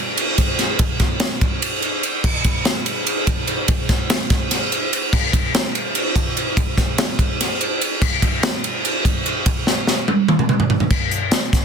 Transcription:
0.17 ride
0.38 kick, ride
0.59 snare, ride
0.79 kick, ride
1.00 kick, snare, ride
1.20 snare, ride
1.41 kick, ride
1.62 ride
1.82 ride
2.03 ride
2.24 kick, crash
2.44 kick, ride
2.65 snare, ride
2.86 ride
3.07 ride
3.27 kick, ride
3.47 ride
3.68 kick, ride
3.89 kick, snare, ride
4.10 snare, ride
4.30 kick, snare, ride
4.51 snare, ride
4.72 ride
4.93 ride
5.13 kick, crash
5.33 kick, ride
5.54 snare, ride
5.75 ride
5.95 ride
6.16 kick, ride
6.37 ride
6.57 kick, ride
6.78 kick, snare, ride
6.98 snare, ride
7.19 kick, ride
7.41 snare, ride
7.61 ride
7.81 ride
8.02 kick, crash
8.22 kick, ride
8.43 snare, ride
8.64 ride
8.85 ride
9.05 kick, ride
9.26 ride
9.46 kick, ride
9.67 snare
9.87 snare
10.08 high tom
10.28 mid tom
10.39 mid tom
10.49 mid tom
10.60 floor tom
10.70 floor tom
10.80 floor tom
10.90 kick, crash
11.11 closed hi-hat
11.31 snare, closed hi-hat
11.53 kick, snare, closed hi-hat

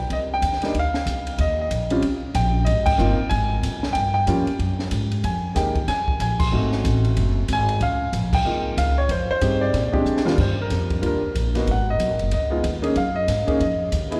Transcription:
Already playing: G5
0.10 C2 D#5, kick, ride
0.34 G5
0.42 D#2, kick, hi-hat pedal, ride
0.53 snare
0.62 G3 A#3 D4 D#4, snare, ride
0.74 D2, kick, ride
0.79 F5
0.94 snare
1.06 C2, kick, hi-hat pedal, ride
1.27 ride
1.38 D#2 D#5, kick, ride
1.61 D#5
1.70 A#1, kick, hi-hat pedal, ride
1.90 G3 C4 C#4 F4, ride
2.02 C2, kick, ride
2.34 A#1 G5, kick, hi-hat pedal, ride
2.65 G#1 D#5, kick, ride
2.86 G5, kick, crash
2.98 G1 A#3 C4 D#4 F4, hi-hat pedal
3.19 muted upright bass stroke
3.29 G#1 G#5, kick, ride
3.63 C2, kick, hi-hat pedal, ride
3.83 snare
3.93 G2 G5, kick, ride
4.14 G5
4.27 F2 G3 A#3 C#4 F4, kick, hi-hat pedal, ride
4.46 muted upright bass stroke, ride
4.59 F#2, kick, ride
4.79 snare
4.91 G#2, kick, hi-hat pedal, ride
5.12 ride
5.24 F2 G#5, kick, ride
5.55 D#2 G#3 A#3 D#4 G4 G5, kick, snare, hi-hat pedal, ride
5.75 kick, ride
5.88 C2 G#5, kick, snare, ride
6.08 kick
6.20 A#1 G#5, kick, hi-hat pedal, ride
6.40 C6, kick, crash
6.52 G#1 A3 C4 D#4 F#4
6.72 snare
6.84 A1, kick, hi-hat pedal, ride
7.05 ride
7.17 F#1, kick, ride
7.48 G#1, kick, hi-hat pedal, ride
7.53 G#5
7.69 ride
7.80 C#2 F5, kick, ride
8.13 A#1, kick, hi-hat pedal, ride
8.33 G5, kick, crash
8.45 C2 G#3 A#3 D#4 F4
8.77 C#2 F5, kick, hi-hat pedal, ride
8.98 C#5
9.09 F2 C5, kick, ride
9.30 C5, muted upright bass stroke
9.41 G2 C4 D#4 G4 G#4, kick, hi-hat pedal, ride
9.61 D5
9.74 A#2, kick, snare, ride
9.92 G#3 C4 D4 G4, kick
10.05 D3, hi-hat pedal
10.17 snare
10.25 D#2 G3 A#3 D4 F4, snare
10.38 G2 C5, kick, crash
10.62 A#4
10.70 F2, kick, snare, hi-hat pedal, ride
10.90 kick, ride
11.01 D#2 G3 A#3 D4 F4, kick, ride
11.06 A#4
11.22 muted upright bass stroke
11.35 A#1, kick, hi-hat pedal, ride
11.55 A#3 B3 D#4 F#4, snare, ride
11.67 G#1, kick, ride
11.71 F#5
11.90 D#5
11.99 B1, kick, hi-hat pedal, ride
12.11 G#1
12.19 F#1, ride
12.31 C#2 D#5, kick, ride
12.50 G#3 B3 D#4 F4
12.63 D#2, kick, hi-hat pedal, ride
12.82 A#3 C#4 D#4 G#4, ride
12.96 F#2 F5, kick, ride
13.16 D#5
13.28 G#2, kick, snare, hi-hat pedal, ride
13.47 A#3 C#4 D#4 G#4, muted upright bass stroke, kick, ride
13.60 F2 D#5, kick, ride
13.92 D#2, kick, hi-hat pedal, ride
14.10 B3 D#4 E4 G#4, ride

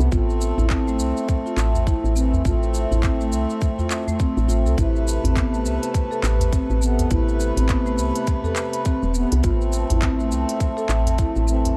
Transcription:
Already playing: A5
0.00 shaker
0.12 A1 A3 C4 F4 E5, kick, shaker
0.30 shaker
0.41 shaker
0.58 A1 E4, udu, shaker
0.70 C4, kick, clap, shaker
0.88 A3, shaker
0.99 C2, shaker
1.17 shaker
1.29 kick, shaker
1.46 F4, shaker
1.57 A1, clap, shaker
1.75 udu, shaker
1.87 E4, kick, shaker
2.04 A1, shaker
2.14 E3 A3 C4, shaker
2.34 udu, shaker
2.45 A1 A3 C4 F4, kick, shaker
2.63 shaker
2.74 shaker
2.91 A1 E4, udu, shaker
3.03 C4, kick, clap, shaker
3.21 A3, shaker
3.32 C2, shaker
3.50 shaker
3.61 kick, shaker
3.79 F4, udu, shaker
3.91 clap, shaker
4.07 A3 C4, udu, shaker
4.20 C4, kick, shaker
4.37 A1, shaker
4.48 A1 F4, shaker
4.66 C2 A4, shaker
4.76 A1 C3 A3 E4 B4 A5, kick, closed hi-hat, shaker
4.96 shaker
5.08 shaker
5.24 A1 C4, closed hi-hat, udu, shaker
5.36 B3, kick, clap, closed hi-hat, shaker
5.53 A3, shaker
5.65 C2, shaker
5.83 closed hi-hat, shaker
5.94 kick, closed hi-hat, shaker
6.11 A4, shaker
6.23 A1, clap, shaker
6.40 closed hi-hat, udu, shaker
6.52 C4, kick, closed hi-hat, shaker
6.70 A1, shaker
6.81 C3 A3 B3, shaker
6.99 closed hi-hat, udu, shaker
7.09 A1 C3 A3 E4 B4 B5, kick, closed hi-hat, shaker
7.29 shaker
7.40 shaker
7.57 A1 C4, closed hi-hat, shaker
7.68 B3, kick, clap, closed hi-hat, shaker
7.86 A3, shaker
7.98 C2, shaker
8.15 closed hi-hat, shaker
8.27 kick, closed hi-hat, shaker
8.44 A4, udu, shaker
8.56 clap, shaker
8.73 closed hi-hat, shaker
8.85 C4, kick, closed hi-hat, shaker
9.03 E1, shaker
9.13 C3 A3 B3, shaker
9.32 C2, closed hi-hat, shaker
9.43 A1 A3 C4 F4 E5 A5, kick, closed hi-hat, shaker
9.61 shaker
9.73 shaker
9.90 A1 E4, closed hi-hat, udu, shaker
10.02 C4, kick, clap, closed hi-hat, shaker
10.19 A3, shaker
10.31 C2, shaker
10.49 closed hi-hat, shaker
10.60 kick, closed hi-hat, shaker
10.77 A4, shaker
10.89 A1, clap, shaker
11.06 closed hi-hat, udu, shaker
11.18 E4, kick, closed hi-hat, shaker
11.36 A1, shaker
11.46 E3 A3 C4, shaker
11.65 closed hi-hat, udu, shaker

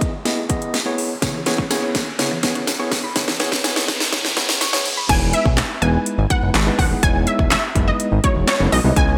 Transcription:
Already playing: B3 E4 G#4 D#5, downlifter, riser
0.01 kick, closed hi-hat
0.25 B3 E4 G#4 D#5, snare, closed hi-hat
0.49 B3 E4 G#4 D#5, kick, closed hi-hat
0.62 closed hi-hat
0.74 snare, closed hi-hat
0.86 B3 E4 G#4 C#5
0.98 open hi-hat
1.22 C#3 B3 E4 G#4 C#5, kick, snare, closed hi-hat, tambourine
1.34 E3
1.46 B3 E4 G#4 C#5, snare, closed hi-hat, tambourine
1.58 C#4, kick
1.70 B3 E4 G#4 C#5, snare, closed hi-hat, tambourine
1.83 C#5
1.95 kick, snare, closed hi-hat, tambourine
2.19 C#3 B3 E4 G#4 C#5, snare, closed hi-hat, tambourine
2.31 E3
2.43 B3 E4 G#4 C#5, kick, snare, closed hi-hat
2.55 C#4, closed hi-hat
2.67 snare, closed hi-hat, tambourine
2.79 B3 E4 G#4 C#5
2.92 kick, snare, open hi-hat, tambourine
3.04 B5
3.16 C#3 B3 E4 G#4 C#5, kick, snare, closed hi-hat, tambourine
3.28 E3, snare
3.40 B3 E4 G#4 C#5, snare, closed hi-hat, tambourine
3.52 C#4, kick, snare
3.64 B3 E4 G#4 C#5, snare, closed hi-hat, tambourine
3.76 C#5, snare
3.88 kick, snare, closed hi-hat, tambourine
4.00 snare
4.12 C#3 B3 E4 G#4 C#5, kick, snare, closed hi-hat, tambourine
4.25 E3, snare
4.37 B3 E4 G#4 C#5, kick, snare, closed hi-hat, tambourine
4.49 C#4, snare
4.61 C#6, snare, closed hi-hat, tambourine
4.73 B3 E4 G#4 C#5, snare
4.85 open hi-hat, tambourine
4.97 B5
5.09 E1 G#3 B3 D#4 E4 B4 G#5, kick, closed hi-hat, crash
5.33 E5, closed hi-hat
5.46 B1, kick
5.57 snare, clap, closed hi-hat
5.82 E1 G#3 B3 D#4 E4 B4 G#5, closed hi-hat
6.06 closed hi-hat
6.18 G#1
6.30 G#3 B3 D#4 E4 B4 F#5, kick, closed hi-hat
6.42 F#1
6.54 G#1, snare, clap, closed hi-hat
6.66 G#3 B3 D#4 E4 B4
6.79 D#1 F#5, kick, open hi-hat
6.91 G#3 B3 D#4 E4 G#4
7.03 E1 G#3 B3 D#4 E4 C#5 G#5, kick, closed hi-hat
7.27 E5, closed hi-hat
7.39 E1, kick
7.50 E5, snare, clap, closed hi-hat
7.75 F#1 G#3 B3 D#4 E4 B4, kick, closed hi-hat
7.88 D#5
8.00 closed hi-hat
8.12 G#1
8.24 G#3 B3 D#4 E4 F#4 C#5, kick, closed hi-hat
8.36 E1
8.48 C#5, snare, clap, closed hi-hat
8.60 F#1 G#3 B3 D#4 E4 B4
8.72 B1 D#5, open hi-hat
8.84 C2 G#3 B3 D#4 E4 B4
8.96 C#2 G#3 B3 C#4 E4 B4 G#5, kick, closed hi-hat

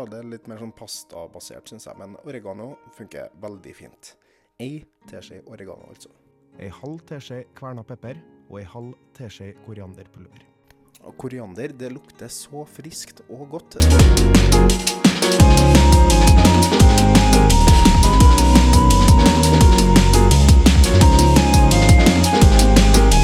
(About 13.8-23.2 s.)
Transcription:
Already playing: D#2
13.82 open hi-hat, tambourine
13.90 D#3 B3 C#4 A#4, closed hi-hat
13.98 F#1 F#3 A#3 F4 A#4, kick, snare, closed hi-hat
14.17 snare, closed hi-hat, tambourine
14.35 snare, closed hi-hat
14.51 F#3 A#3 F4 G#4, snare, closed hi-hat, open hi-hat, tambourine
14.70 closed hi-hat
14.79 closed hi-hat
14.87 closed hi-hat, tambourine
15.04 snare, closed hi-hat
15.14 snare
15.21 F#3 A#3 F4 C#5, snare, closed hi-hat, open hi-hat, tambourine
15.32 closed hi-hat, tambourine
15.38 C#2 F3 C#4 D#4 C5 G#5, kick, closed hi-hat, ride bell
15.49 snare
15.57 snare, closed hi-hat, open hi-hat, tambourine
15.75 A#5, snare, closed hi-hat, ride bell
15.91 F3 C#4 D#4 C5, kick, closed hi-hat, open hi-hat, tambourine
16.10 G#1 G#5, closed hi-hat, ride bell
16.20 snare
16.27 kick, closed hi-hat, tambourine
16.36 F2 F3 C#4 D#4 D#5, snare
16.45 A#5, snare, closed hi-hat, ride bell
16.54 snare
16.62 snare, closed hi-hat, open hi-hat, tambourine
16.71 G#3 C4 G4 A#4, snare
16.79 G#1 G#3 C4 G4 C5 G5, kick, closed hi-hat, ride bell
16.88 snare
16.97 snare, closed hi-hat, tambourine
17.15 G#5, snare, closed hi-hat, ride bell
17.32 G#3 C4 G4 A#4, snare, closed hi-hat, open hi-hat, tambourine
17.50 D#1 A#5, closed hi-hat, ride bell
17.60 closed hi-hat
17.67 kick, snare, closed hi-hat, tambourine
17.72 snare, closed hi-hat
17.76 snare, closed hi-hat
17.85 D#1, snare, closed hi-hat, ride bell
17.95 kick, snare
18.02 G#1 G#3 C4 G4 D#5 B5, snare, closed hi-hat, open hi-hat, tambourine
18.12 snare
18.19 B1 D#3 B3 C#4 A#4, kick, closed hi-hat, ride bell
18.29 snare
18.38 A#5, snare, closed hi-hat, open hi-hat, tambourine
18.55 snare, closed hi-hat, ride bell
18.72 D#3 A#3 B3 C#4 B5, kick, closed hi-hat, open hi-hat, tambourine
18.90 F#1, closed hi-hat, ride bell
19.00 snare
19.08 A#5, kick, closed hi-hat, tambourine
19.17 D#2 D#3 B3 C#4 C#5, snare
19.26 snare, closed hi-hat, ride bell
19.35 snare
19.43 A#5, snare, closed hi-hat, open hi-hat, tambourine
19.52 D#3 B3 C#4 A#4, snare
19.60 F#1 F#3 A#3 F4 A#4, kick, closed hi-hat, ride bell
19.71 snare
19.78 snare, closed hi-hat, tambourine
19.96 snare, closed hi-hat, ride bell
20.13 F#3 A#3 F4 G#4, snare, closed hi-hat, open hi-hat, tambourine
20.31 C#2, closed hi-hat, ride bell
20.40 closed hi-hat
20.48 kick, closed hi-hat, tambourine
20.66 snare, closed hi-hat, ride bell
20.75 kick, snare
20.83 G#1 F#3 A#3 F4 C#5, snare, closed hi-hat, open hi-hat, tambourine
20.93 F#2, snare
21.00 C#2 F3 C#4 D#4 C5 A#5, kick, closed hi-hat, ride bell
21.11 snare
21.18 snare, closed hi-hat, open hi-hat, tambourine
21.36 G#5, snare, closed hi-hat, ride bell
21.53 F3 C#4 D#4 C5, kick, closed hi-hat, open hi-hat, tambourine
21.71 G#1 F5, closed hi-hat, ride bell
21.80 snare
21.89 kick, closed hi-hat, tambourine
21.98 F2 F3 C#4 D#4 D#5, snare
22.06 snare, closed hi-hat, ride bell
22.16 snare
22.24 G#5, snare, closed hi-hat, open hi-hat, tambourine
22.33 G#3 C4 G4 A#4, snare
22.40 G#1 G#3 C4 G4 C5 G5, kick, closed hi-hat, ride bell
22.51 snare
22.59 snare, closed hi-hat, tambourine
22.76 snare, closed hi-hat, ride bell
22.94 G#3 C4 G4 A#4, snare, closed hi-hat, open hi-hat, tambourine
23.11 D#1 G#5, closed hi-hat, ride bell

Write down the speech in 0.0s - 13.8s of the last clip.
Det er litt mer sånn pastabasert, syns jeg. Men oregano funker veldig fint. Ei teskje oregano, altså. Ei halv teskje kverna pepper og ei halv teskje korianderpulver. Og koriander det lukter så friskt og godt.